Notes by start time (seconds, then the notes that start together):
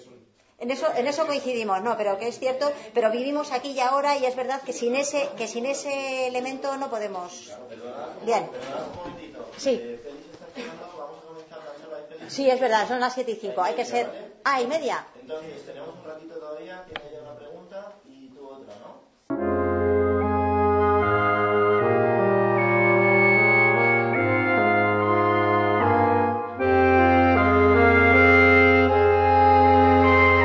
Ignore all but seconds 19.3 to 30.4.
19.35 F2 G#3 F4 C5
19.80 G#4
20.22 G#3 G#5
21.02 G#2 G#4 F5
21.79 A#2 A#3 G4 D#5
22.19 G3
22.58 F4 C#5
22.98 G4
23.37 G#3
23.76 A#3
24.15 G#2 C4 F4 F5
24.58 G#3
25.02 F4 C6
25.81 G2 A#3 G#5
26.58 F2 C4 G4 G5
26.98 F4
27.36 G#3 G#4 F5
27.75 A#3
28.13 C4 G#4
28.89 F2 C4 G#4 G#5
30.04 C6
30.41 A#5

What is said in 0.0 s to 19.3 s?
Es un... En eso, en eso coincidimos, no, pero que es cierto, pero vivimos aquí y ahora y es verdad que sin ese, que sin ese elemento no podemos. Bien. Sí. Sí, es verdad, son las 7 y 5, hay que ser. Ah, y media. Entonces, tenemos un ratito todavía, tiene ella una pregunta y tú otra, ¿no?